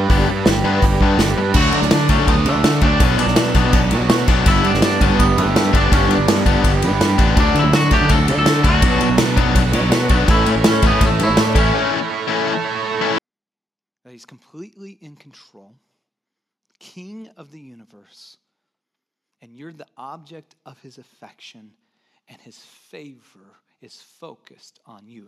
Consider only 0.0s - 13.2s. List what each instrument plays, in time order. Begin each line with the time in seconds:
Already playing: distorted electric guitar D4 G4 B4, tonewheel organ B4 D5 G5 D6
0.10 fingered electric bass G1, distorted electric guitar D3 G3 B3 D4, kick, open hi-hat
0.28 fingered electric bass G2, muted distorted electric guitar stroke
0.46 fingered electric bass G1, distorted electric guitar G4, muted distorted electric guitar stroke, snare, open hi-hat
0.64 fingered electric bass G2, distorted electric guitar D3 G3 B3 D4 B4
0.82 fingered electric bass G1, distorted electric guitar G4, muted distorted electric guitar stroke, kick, open hi-hat
1.00 fingered electric bass G2, distorted electric guitar D3 G3 B3 D4, kick
1.18 fingered electric bass G1, distorted electric guitar G4, muted distorted electric guitar stroke, snare, open hi-hat
1.36 fingered electric bass G2, distorted electric guitar B4, muted distorted electric guitar stroke
1.54 fingered electric bass D2, distorted electric guitar D3 F#3 A3 D4, clean electric guitar F#4, kick, crash
1.72 fingered electric bass D3, distorted electric guitar F#3, clean electric guitar D4, ride
1.82 fingered electric bass D2, snare
1.91 fingered electric bass D3, distorted electric guitar D4, clean electric guitar D4, snare, ride
2.09 fingered electric bass D2, distorted electric guitar D3 F#3 A3 D4, clean electric guitar C#4, kick, ride
2.19 fingered electric bass D3
2.27 fingered electric bass D2, clean electric guitar B3, distorted electric guitar F#4, kick, ride
2.45 fingered electric bass D3, clean electric guitar A3, distorted electric guitar D5, ride
2.55 fingered electric bass D2
2.64 fingered electric bass D3, distorted electric guitar F#4, snare, ride
2.81 fingered electric bass D2, distorted electric guitar D3 F#3 A3 D4, clean electric guitar D4, kick, ride
3.00 fingered electric bass B1, distorted electric guitar B2 F#3 B3 D4, clean electric guitar C#4, kick, ride
3.17 fingered electric bass B2, distorted electric guitar F#3, clean electric guitar D4, ride
3.27 fingered electric bass B1, snare
3.36 fingered electric bass B2, distorted electric guitar D4, snare, ride
3.54 fingered electric bass B1, distorted electric guitar B2 F#3 B3 D4, kick, ride
3.64 fingered electric bass B2
3.73 fingered electric bass B1, distorted electric guitar F#4, kick, ride
3.91 fingered electric bass B2, distorted electric guitar C#5, ride
4.01 fingered electric bass B1
4.09 fingered electric bass B2, distorted electric guitar F#4, snare, ride
4.28 fingered electric bass B1, distorted electric guitar B2 F#3 B3 D4, kick, ride
4.46 fingered electric bass G1, distorted electric guitar D3 G3 B3 D4, clean electric guitar E4, kick, ride
4.64 fingered electric bass G2, distorted electric guitar B3, clean electric guitar D4, ride
4.73 fingered electric bass G1, snare
4.81 fingered electric bass G2, distorted electric guitar D4, clean electric guitar D4, snare, ride
5.00 fingered electric bass G1, distorted electric guitar D3 G3 B3 D4, clean electric guitar C#4, kick, ride
5.10 fingered electric bass G2
5.19 fingered electric bass G1, clean electric guitar B3, distorted electric guitar G4, kick, ride
5.36 fingered electric bass G2, clean electric guitar A3, distorted electric guitar B4, ride
5.46 fingered electric bass G1
5.55 fingered electric bass G2, distorted electric guitar G4, snare, ride
5.73 fingered electric bass G1, distorted electric guitar D3 G3 B3 D4, clean electric guitar D4, kick, ride
5.91 fingered electric bass G1, distorted electric guitar D3 G3 B3 D4, clean electric guitar C#4, kick, ride
6.09 fingered electric bass G2, distorted electric guitar B3, clean electric guitar D4, ride
6.18 fingered electric bass G1
6.28 fingered electric bass G2, distorted electric guitar D4, snare, ride
6.45 fingered electric bass G1, distorted electric guitar D3 G3 B3 D4, kick, ride
6.55 fingered electric bass G2
6.64 fingered electric bass G1, distorted electric guitar G4, kick, ride
6.82 fingered electric bass G2, distorted electric guitar B4, ride
6.91 fingered electric bass G1
7.01 fingered electric bass G2, distorted electric guitar G4, snare, ride
7.18 fingered electric bass A1, distorted electric guitar D3 G3 B3 D4, kick, ride
7.36 fingered electric bass D2, distorted electric guitar D3 F#3 A3 D4, tonewheel organ D4 A4 F#5 D6, clean electric guitar D4, kick, ride
7.55 fingered electric bass D3, distorted electric guitar F#3, ride
7.59 clean electric guitar E4
7.64 fingered electric bass D2
7.73 fingered electric bass D3, distorted electric guitar D4, clean electric guitar F#4, snare, ride
7.91 fingered electric bass D2, distorted electric guitar D3 F#3 A3 D4, clean electric guitar G4, kick, ride
8.01 fingered electric bass D3
8.09 fingered electric bass D2, distorted electric guitar F#4, clean electric guitar A4, kick, ride
8.28 fingered electric bass D3, distorted electric guitar D5, ride
8.37 fingered electric bass D2, clean electric guitar A4
8.46 fingered electric bass D3, distorted electric guitar F#4, snare, ride
8.64 fingered electric bass D2, distorted electric guitar D3 F#3 A3 D4, clean electric guitar F#4, kick, ride
8.82 fingered electric bass B1, distorted electric guitar B2 F#3 B3 D4, tonewheel organ B4 C#6, kick, ride
9.01 fingered electric bass B2, distorted electric guitar F#3, ride
9.10 fingered electric bass B1
9.18 fingered electric bass B2, distorted electric guitar D4, snare, ride
9.36 fingered electric bass B1, distorted electric guitar B2 F#3 B3 D4, kick, ride
9.45 fingered electric bass B2
9.55 fingered electric bass B1, distorted electric guitar F#4, kick, ride
9.72 fingered electric bass B2, distorted electric guitar C#5, ride
9.81 fingered electric bass B1
9.90 fingered electric bass B2, distorted electric guitar F#4, snare, ride
10.09 fingered electric bass B1, distorted electric guitar B2 F#3 B3 D4, kick, ride
10.28 fingered electric bass A1, distorted electric guitar E3 A3 C#4 E4, clean electric guitar E4, tonewheel organ A4 C#5 E5, kick, ride
10.46 fingered electric bass A2, clean electric guitar C#4, distorted electric guitar E4, ride
10.56 fingered electric bass A1
10.64 fingered electric bass A2, clean electric guitar C#4, distorted electric guitar E4, snare, ride
10.82 fingered electric bass A1, distorted electric guitar E3 A3 C#4 E4, kick, ride
10.87 clean electric guitar B3
10.93 fingered electric bass A2
11.01 fingered electric bass A1, distorted electric guitar A4, kick, ride
11.06 clean electric guitar A3
11.19 fingered electric bass A2, distorted electric guitar C#5, ride
11.23 clean electric guitar E4
11.29 fingered electric bass A1
11.37 fingered electric bass A2, clean electric guitar D4, distorted electric guitar A4, snare, ride
11.55 fingered electric bass A1, distorted electric guitar E3 A3 C#4 E4, clean electric guitar C#4, kick, ride
11.74 distorted electric guitar E3 A3 C#4 E4
11.93 distorted electric guitar E4
12.10 distorted electric guitar E4
12.28 distorted electric guitar E3 A3 C#4 E4
12.46 distorted electric guitar A4
12.65 distorted electric guitar C#5
12.83 distorted electric guitar A4
13.01 distorted electric guitar E3 A3 C#4 E4